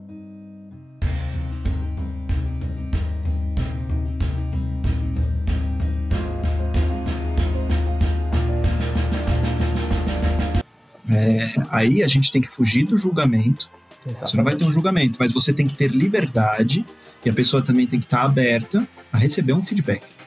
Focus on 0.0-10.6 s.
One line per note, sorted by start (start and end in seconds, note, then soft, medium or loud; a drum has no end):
0.00 0.71 G2 soft
0.00 0.68 G3 soft
0.00 0.68 C4 soft
0.00 1.65 G4 soft
0.09 0.68 D#4 soft
0.71 1.01 C3 soft
0.71 1.00 D#4 soft
1.02 1.52 C2 medium
1.02 2.62 C3 medium
1.02 1.51 C3 medium
1.02 1.51 D#3 medium
1.02 1.19 A#3 soft
1.02 1.51 C4 medium
1.02 1.50 D#4 medium
1.02 1.48 G4 medium
1.02 kick medium
1.02 snare soft
1.02 floor tom medium
1.02 crash medium
1.19 3.57 C4 soft
1.34 2.31 D#4 soft
1.34 floor tom medium
1.50 1.66 C4 soft
1.50 1.66 D#4 soft
1.50 1.66 G4 soft
1.65 2.16 G2 medium
1.65 1.82 C3 medium
1.65 1.82 D#3 medium
1.65 1.83 C4 medium
1.65 1.83 D#4 medium
1.65 2.94 G4 soft
1.65 1.81 G4 medium
1.65 kick medium
1.65 snare soft
1.65 floor tom medium
1.82 1.97 C4 soft
1.82 1.98 D#4 soft
1.82 1.98 G4 soft
1.97 2.46 D#3 soft
1.97 3.53 G3 soft
1.97 2.46 C4 soft
1.97 2.47 D#4 soft
1.97 2.44 G4 medium
1.97 floor tom medium
2.29 2.80 C2 medium
2.29 3.25 D#4 soft
2.29 kick medium
2.29 snare soft
2.29 floor tom medium
2.45 2.61 C4 soft
2.45 2.62 D#4 soft
2.45 2.62 G4 soft
2.61 3.58 G2 soft
2.61 2.78 D#3 medium
2.61 2.78 C4 medium
2.61 2.76 D#4 medium
2.61 2.75 G4 medium
2.61 floor tom medium
2.76 2.93 C4 soft
2.76 2.93 D#4 soft
2.76 2.93 G4 soft
2.93 3.43 G2 medium
2.93 3.25 C3 medium
2.93 3.22 D#3 medium
2.93 3.24 C4 medium
2.93 3.25 D#4 medium
2.93 4.21 G4 soft
2.93 3.25 G4 medium
2.93 kick medium
2.93 snare soft
2.93 floor tom medium
3.23 3.56 D#3 medium
3.23 3.57 C4 medium
3.23 3.89 D#4 soft
3.23 3.57 D#4 medium
3.23 3.58 G4 medium
3.23 floor tom medium
3.57 4.07 A#1 medium
3.57 5.16 C3 medium
3.57 4.05 C3 medium
3.57 4.05 D#3 medium
3.57 6.08 C4 medium
3.57 4.05 C4 medium
3.57 4.05 D#4 medium
3.57 4.04 G4 medium
3.57 kick medium
3.57 snare medium
3.57 floor tom medium
3.89 4.84 D#4 soft
3.89 floor tom medium
4.05 4.21 C4 soft
4.05 4.21 D#4 soft
4.05 4.21 G4 soft
4.20 4.71 C3 medium
4.20 4.37 C3 medium
4.20 4.37 D#3 medium
4.20 4.37 C4 medium
4.20 4.36 D#4 medium
4.20 5.47 G4 medium
4.20 4.35 G4 medium
4.20 kick medium
4.20 snare medium
4.20 floor tom medium
4.36 4.52 C4 soft
4.36 4.53 D#4 soft
4.36 4.52 G4 soft
4.52 5.00 D#3 medium
4.52 6.07 G3 medium
4.52 5.01 C4 medium
4.52 5.00 D#4 medium
4.52 4.98 G4 medium
4.52 floor tom medium
4.84 5.34 A#1 medium
4.84 5.80 D#4 medium
4.84 kick medium
4.84 snare medium
4.84 floor tom medium
4.99 5.15 C4 soft
4.99 5.16 D#4 soft
4.99 5.16 G4 soft
5.15 6.11 G2 medium
5.15 5.47 D#3 medium
5.15 5.48 C4 medium
5.15 5.48 D#4 medium
5.15 5.49 G4 medium
5.15 floor tom medium
5.47 5.98 A1 medium
5.47 5.80 C3 medium
5.47 5.78 D#3 medium
5.47 5.79 C4 medium
5.47 5.80 D#4 medium
5.47 6.12 G4 medium
5.47 5.81 G4 medium
5.47 kick medium
5.47 snare medium
5.47 floor tom medium
5.79 6.10 D#3 medium
5.79 6.11 C4 medium
5.79 6.08 D#4 medium
5.79 6.12 D#4 medium
5.79 6.12 G4 medium
5.79 floor tom medium
6.10 6.61 G#1 medium
6.10 8.30 G#1 medium
6.10 6.59 G#2 medium
6.10 8.29 G#2 medium
6.10 8.31 C3 medium
6.10 6.59 D#3 medium
6.10 8.31 D#3 medium
6.10 10.61 F3 medium
6.10 6.58 F3 medium
6.10 8.29 G#3 medium
6.10 8.31 G#3 medium
6.10 6.57 G#3 medium
6.10 6.57 C4 medium
6.10 8.31 D#4 medium
6.10 6.41 F4 medium
6.10 8.29 F4 medium
6.10 6.55 F4 medium
6.10 8.30 C5 medium
6.10 8.30 D#5 medium
6.10 kick loud
6.10 snare medium
6.10 floor tom medium
6.27 6.91 G#4 medium
6.43 6.73 F4 medium
6.43 snare medium
6.43 floor tom medium
6.57 6.74 F3 soft
6.57 6.74 G#3 soft
6.57 6.75 C4 medium
6.57 6.74 F4 medium
6.57 7.23 C5 medium
6.74 7.25 D#2 medium
6.74 6.90 G#2 medium
6.74 6.91 D#3 medium
6.74 6.91 F3 medium
6.74 6.91 G#3 medium
6.74 6.89 C4 medium
6.74 7.04 F4 medium
6.74 6.89 F4 medium
6.74 kick loud
6.74 snare medium
6.74 floor tom medium
6.89 7.04 F3 soft
6.89 7.06 G#3 soft
6.89 7.07 C4 medium
6.89 7.06 F4 medium
6.89 7.54 F5 medium
7.06 7.54 F3 medium
7.06 7.54 G#3 medium
7.06 7.53 C4 medium
7.06 7.36 F4 medium
7.06 7.52 F4 medium
7.06 snare medium
7.06 floor tom medium
7.22 7.86 G#4 medium
7.38 7.88 G#1 medium
7.38 7.68 F4 medium
7.38 kick loud
7.38 snare medium
7.38 floor tom medium
7.53 7.68 F3 soft
7.53 7.69 G#3 soft
7.53 7.70 C4 medium
7.53 7.70 F4 medium
7.53 8.18 C5 medium
7.69 7.86 F3 medium
7.69 7.86 G#3 medium
7.69 7.85 C4 medium
7.69 8.00 F4 medium
7.69 7.84 F4 medium
7.69 snare medium
7.69 floor tom medium
7.85 8.00 F3 soft
7.85 8.01 G#3 soft
7.85 8.01 C4 soft
7.85 8.02 F4 medium
7.85 8.34 F5 medium
8.01 8.26 D#2 loud
8.01 8.33 G#2 medium
8.01 8.33 D#3 medium
8.01 8.31 F3 medium
8.01 8.33 G#3 medium
8.01 8.34 C4 medium
8.01 8.32 F4 medium
8.01 8.34 F4 medium
8.01 kick loud
8.01 snare medium
8.01 floor tom medium
8.18 8.34 G#4 medium
8.31 9.08 A#1 loud
8.31 10.61 A#1 medium
8.31 10.61 A#2 medium
8.31 10.61 F3 medium
8.31 8.64 F3 medium
8.31 10.61 A#3 medium
8.31 8.64 A#3 medium
8.31 10.61 D4 medium
8.31 8.65 D4 medium
8.31 8.63 F4 medium
8.31 10.61 A#4 medium
8.31 10.61 D5 medium
8.31 snare medium
8.31 floor tom medium
8.36 8.65 F4 medium
8.49 9.12 D5 medium
8.63 9.12 A#2 medium
8.63 9.13 F3 medium
8.63 9.13 A#3 medium
8.63 9.12 D4 medium
8.63 8.96 F4 medium
8.63 9.10 F4 medium
8.63 kick loud
8.63 snare medium
8.63 floor tom medium
8.80 9.45 A#4 medium
8.80 snare medium
8.95 9.27 F4 medium
8.95 snare loud
8.95 floor tom medium
9.12 9.28 A#3 soft
9.12 9.29 D4 medium
9.12 9.28 F4 medium
9.12 9.77 D5 medium
9.12 snare loud
9.27 9.78 A#2 loud
9.27 9.44 A#2 medium
9.27 9.45 F3 medium
9.27 9.45 A#3 medium
9.27 9.43 D4 loud
9.27 9.59 F4 medium
9.27 9.42 F4 medium
9.27 kick loud
9.27 snare loud
9.27 floor tom medium
9.43 9.60 A#3 soft
9.43 9.60 D4 medium
9.43 9.60 F4 medium
9.43 10.08 F5 medium
9.43 snare loud
9.60 9.76 F3 medium
9.60 9.75 A#3 medium
9.60 9.75 D4 medium
9.60 9.91 F4 medium
9.60 9.72 F4 medium
9.60 snare loud
9.60 floor tom medium
9.74 10.07 A#3 soft
9.74 10.06 D4 soft
9.74 10.04 F4 medium
9.74 10.40 A#4 medium
9.74 snare loud
9.91 10.41 G1 loud
9.91 10.23 F4 medium
9.91 kick loud
9.91 snare loud
9.91 floor tom medium
10.05 10.21 A#3 medium
10.05 10.21 D4 soft
10.05 10.23 F4 medium
10.05 10.61 D5 medium
10.05 snare loud
10.21 10.38 F3 medium
10.21 10.39 A#3 medium
10.21 10.39 D4 medium
10.21 10.37 F4 medium
10.21 10.54 F4 medium
10.21 snare loud
10.21 floor tom medium
10.38 10.55 D4 medium
10.38 10.55 F4 medium
10.38 10.61 F5 medium
10.38 snare loud
10.54 10.61 D2 medium
10.54 10.61 A#2 medium
10.54 10.61 F3 medium
10.54 10.61 A#3 medium
10.54 10.61 D4 medium
10.54 10.61 F4 medium
10.54 kick loud
10.54 snare loud
10.54 floor tom medium